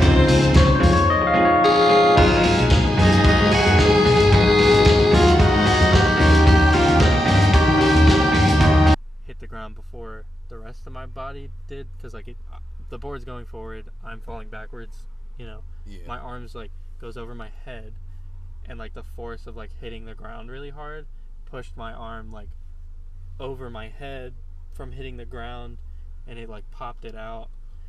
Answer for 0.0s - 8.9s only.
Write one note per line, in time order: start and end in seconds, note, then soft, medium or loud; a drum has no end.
0.00 0.22 C#2 loud
0.00 0.79 F3 medium
0.00 0.22 G#3 medium
0.00 0.78 C4 loud
0.00 0.14 C4 medium
0.00 0.79 C4 medium
0.00 0.80 D#4 medium
0.00 0.14 F4 loud
0.00 0.13 G#4 loud
0.00 0.79 C5 loud
0.00 kick loud
0.00 closed hi-hat medium
0.00 muted conga soft
0.14 muted clean electric guitar stroke medium
0.26 0.49 C#2 loud
0.26 0.41 G#3 medium
0.26 0.41 C4 medium
0.26 0.40 F4 medium
0.26 0.39 G#4 medium
0.26 open hi-hat medium
0.26 muted conga soft
0.26 high conga medium
0.40 0.52 G#3 soft
0.40 0.53 C4 medium
0.40 0.53 F4 soft
0.40 0.54 G#4 medium
0.40 closed hi-hat soft
0.53 0.76 C#2 medium
0.53 0.75 C#5 medium
0.53 muted clean electric guitar stroke soft
0.53 kick loud
0.53 snare loud
0.53 closed hi-hat medium
0.53 muted conga soft
0.67 muted clean electric guitar stroke soft
0.75 0.93 C5 medium
0.80 1.02 F2 medium
0.80 0.98 G#3 medium
0.80 0.94 C4 medium
0.80 0.93 F4 loud
0.80 0.92 G#4 medium
0.80 open hi-hat medium
0.80 high conga medium
0.80 low conga medium
0.93 1.11 C#5 medium
0.93 muted clean electric guitar stroke soft
0.97 closed hi-hat soft
1.10 1.26 D#5 loud
1.22 muted clean electric guitar stroke medium
1.27 1.46 F5 loud
1.34 1.60 F3 soft
1.34 1.52 G#3 medium
1.34 1.49 C4 medium
1.34 1.60 C4 soft
1.34 1.61 D#4 medium
1.34 1.48 F4 medium
1.34 1.48 G#4 medium
1.45 1.63 C#5 medium
1.45 muted clean electric guitar stroke medium
1.62 2.14 G#4 loud
1.62 1.82 C#5 medium
1.62 muted clean electric guitar stroke soft
1.76 muted clean electric guitar stroke soft
1.81 2.15 F5 medium
1.88 2.03 G#3 medium
1.88 2.03 C4 loud
1.88 2.02 F4 medium
1.88 2.01 G#4 loud
2.03 2.14 G#3 medium
2.03 2.15 C4 medium
2.03 2.16 F4 medium
2.03 2.15 G#4 medium
2.15 2.47 G#1 loud
2.15 2.33 F#3 medium
2.15 2.85 F#3 medium
2.15 2.85 G#3 medium
2.15 2.33 B3 loud
2.15 2.85 D#4 medium
2.15 2.33 D#4 medium
2.15 2.67 F4 loud
2.15 2.34 G#4 loud
2.15 5.08 G#4 loud
2.15 2.86 B4 medium
2.15 5.08 G#5 loud
2.15 kick loud
2.15 crash loud
2.15 muted conga soft
2.15 low conga medium
2.42 2.56 F#3 medium
2.42 2.57 B3 medium
2.42 2.57 D#4 medium
2.42 2.56 G#4 medium
2.42 open hi-hat medium
2.42 muted conga soft
2.42 high conga medium
2.58 2.78 B1 medium
2.58 2.69 F#3 medium
2.58 2.70 B3 medium
2.58 2.70 D#4 medium
2.58 2.70 G#4 medium
2.58 closed hi-hat soft
2.70 muted clean electric guitar stroke soft
2.70 kick loud
2.70 snare loud
2.70 closed hi-hat medium
2.70 muted conga soft
2.70 high conga medium
2.85 muted clean electric guitar stroke medium
2.97 3.17 F#2 medium
2.97 3.12 F#3 loud
2.97 3.11 B3 medium
2.97 3.11 D#4 loud
2.97 3.10 G#4 loud
2.97 open hi-hat medium
2.97 high conga medium
2.97 low conga medium
3.01 3.25 D#4 loud
3.11 3.23 F#3 medium
3.11 3.24 B3 medium
3.11 3.24 D#4 medium
3.11 3.23 G#4 medium
3.11 closed hi-hat soft
3.24 3.92 G#3 medium
3.24 3.93 D#4 medium
3.24 3.93 F#4 medium
3.24 3.93 B4 medium
3.24 muted fingered electric bass stroke medium
3.24 muted clean electric guitar stroke soft
3.24 kick loud
3.24 closed hi-hat medium
3.24 muted conga soft
3.28 3.51 D#4 loud
3.39 3.49 G#2 loud
3.39 muted clean electric guitar stroke soft
3.51 3.66 F#3 medium
3.51 3.65 B3 medium
3.51 3.65 D#4 medium
3.51 3.82 F#4 loud
3.51 3.64 G#4 medium
3.51 open hi-hat medium
3.65 3.76 F#2 loud
3.65 3.78 F#3 medium
3.65 3.78 B3 medium
3.65 3.78 D#4 medium
3.65 3.77 G#4 medium
3.65 closed hi-hat soft
3.65 high conga medium
3.79 3.89 G#2 medium
3.79 4.33 G#4 loud
3.79 kick loud
3.79 snare loud
3.79 closed hi-hat medium
3.79 muted conga soft
3.92 muted clean electric guitar stroke soft
4.05 4.16 B1 medium
4.05 4.22 F#3 medium
4.05 4.20 B3 loud
4.05 4.20 D#4 medium
4.05 4.19 G#4 loud
4.05 open hi-hat medium
4.05 muted conga soft
4.05 high conga medium
4.05 low conga medium
4.20 4.29 G1 medium
4.20 muted clean electric guitar stroke medium
4.20 closed hi-hat medium
4.32 4.63 G#1 loud
4.32 4.49 F#3 medium
4.32 5.00 G#3 medium
4.32 4.46 B3 loud
4.32 5.01 D#4 medium
4.32 4.46 D#4 loud
4.32 5.01 F#4 medium
4.32 5.16 G#4 loud
4.32 4.45 G#4 medium
4.32 5.01 B4 medium
4.32 kick loud
4.32 closed hi-hat medium
4.32 muted conga soft
4.32 low conga medium
4.46 muted clean electric guitar stroke medium
4.58 4.72 F#3 medium
4.58 4.72 B3 medium
4.58 4.72 D#4 medium
4.58 4.72 G#4 medium
4.58 open hi-hat medium
4.58 high conga medium
4.73 4.93 G#1 loud
4.73 4.84 F#3 medium
4.73 4.84 B3 medium
4.73 4.85 D#4 medium
4.73 4.85 G#4 medium
4.73 closed hi-hat soft
4.85 muted clean electric guitar stroke soft
4.85 kick loud
4.85 snare loud
4.85 closed hi-hat medium
4.85 muted conga soft
4.85 high conga medium
5.00 muted clean electric guitar stroke medium
5.11 5.33 D#2 loud
5.11 5.29 F#3 medium
5.11 5.26 B3 loud
5.11 5.26 D#4 loud
5.11 5.34 F4 loud
5.11 6.17 F#4 medium
5.11 5.25 G#4 loud
5.11 6.17 F#5 loud
5.11 open hi-hat medium
5.11 muted conga soft
5.11 high conga medium
5.11 low conga medium
5.26 muted clean electric guitar stroke medium
5.26 closed hi-hat soft
5.34 5.41 F4 medium
5.39 6.08 G#3 medium
5.39 5.95 D#4 loud
5.39 6.08 D#4 medium
5.39 6.08 F#4 medium
5.39 6.08 B4 medium
5.39 muted fingered electric bass stroke soft
5.39 kick loud
5.39 closed hi-hat medium
5.53 5.64 G#2 medium
5.53 muted clean electric guitar stroke medium
5.65 5.82 F#3 medium
5.65 5.79 B3 medium
5.65 5.79 D#4 medium
5.65 5.78 G#4 medium
5.65 open hi-hat medium
5.79 5.90 F2 medium
5.79 muted clean electric guitar stroke medium
5.79 closed hi-hat soft
5.79 high conga medium
5.91 6.46 G4 loud
5.91 muted clean electric guitar stroke medium
5.91 kick loud
5.91 snare loud
5.95 closed hi-hat medium
6.05 muted clean electric guitar stroke medium
6.17 6.70 D#2 medium
6.17 6.32 D#3 medium
6.17 7.06 D#3 medium
6.17 6.32 A#3 medium
6.17 6.32 C#4 loud
6.17 7.06 D#4 medium
6.17 6.31 G4 medium
6.17 8.94 G4 medium
6.17 7.06 G4 medium
6.17 7.06 C#5 loud
6.17 8.94 G5 loud
6.17 open hi-hat medium
6.17 muted conga soft
6.17 high conga medium
6.17 low conga medium
6.32 6.43 D#3 medium
6.32 6.44 A#3 medium
6.32 6.44 C#4 medium
6.32 6.45 G4 medium
6.32 closed hi-hat medium
6.44 6.62 D#3 medium
6.44 6.62 A#3 loud
6.44 6.63 C#4 medium
6.44 6.63 G4 medium
6.44 6.75 G4 loud
6.44 kick loud
6.44 closed hi-hat medium
6.44 muted conga soft
6.44 low conga medium
6.72 6.86 D#3 medium
6.72 6.86 A#3 medium
6.72 6.85 C#4 medium
6.72 7.02 F4 loud
6.72 6.85 G4 medium
6.72 open hi-hat medium
6.72 muted conga soft
6.72 high conga medium
6.86 7.08 D#2 medium
6.86 6.98 D#3 medium
6.86 6.98 A#3 medium
6.86 6.98 C#4 medium
6.86 6.99 G4 medium
6.86 closed hi-hat soft
6.99 7.53 D#4 loud
6.99 muted clean electric guitar stroke medium
6.99 kick loud
6.99 snare loud
6.99 closed hi-hat medium
6.99 muted conga soft
6.99 high conga medium
7.12 muted clean electric guitar stroke medium
7.25 7.48 G2 medium
7.25 7.40 D#3 medium
7.25 7.39 A#3 medium
7.25 7.39 C#4 medium
7.25 7.38 G4 loud
7.25 open hi-hat medium
7.25 muted conga soft
7.25 high conga medium
7.25 low conga medium
7.39 7.51 D#3 medium
7.39 7.51 A#3 medium
7.39 7.52 C#4 medium
7.39 7.52 G4 medium
7.39 closed hi-hat soft
7.53 8.22 D#3 medium
7.53 8.22 D#4 medium
7.53 7.79 G4 loud
7.53 8.22 G4 medium
7.53 8.22 C#5 medium
7.53 muted clean electric guitar stroke soft
7.53 muted fingered electric bass stroke soft
7.53 kick loud
7.53 closed hi-hat medium
7.53 muted conga soft
7.66 7.77 D#3 medium
7.66 muted clean electric guitar stroke medium
7.78 7.94 D#3 medium
7.78 7.93 A#3 medium
7.78 7.92 C#4 loud
7.78 7.92 G4 loud
7.78 8.06 G4 loud
7.78 open hi-hat medium
7.78 muted conga soft
7.93 8.04 D#2 loud
7.93 8.07 D#3 medium
7.93 8.06 A#3 medium
7.93 8.06 C#4 medium
7.93 8.06 G4 medium
7.93 closed hi-hat soft
7.93 high conga medium
8.06 8.18 D#3 loud
8.06 8.63 G4 loud
8.06 kick loud
8.06 snare loud
8.06 closed hi-hat medium
8.20 muted clean electric guitar stroke medium
8.32 8.44 G2 medium
8.32 8.50 D#3 medium
8.32 8.47 A#3 medium
8.32 8.46 C#4 medium
8.32 8.45 G4 loud
8.32 open hi-hat medium
8.32 muted conga soft
8.32 high conga medium
8.32 low conga medium
8.46 8.61 D2 medium
8.46 muted clean electric guitar stroke medium
8.46 closed hi-hat medium
8.59 8.91 D#2 loud
8.59 8.77 D#3 medium
8.59 8.94 D#3 medium
8.59 8.74 A#3 medium
8.59 8.74 C#4 medium
8.59 8.94 D#4 medium
8.59 8.94 G4 medium
8.59 8.73 G4 medium
8.59 8.94 C#5 medium
8.59 kick loud
8.59 closed hi-hat medium
8.59 muted conga soft
8.59 low conga medium
8.74 muted clean electric guitar stroke soft
8.85 8.94 D#3 medium
8.85 8.94 A#3 medium
8.85 8.94 C#4 medium
8.85 8.94 G4 medium
8.85 open hi-hat medium
8.85 muted conga soft
8.85 high conga medium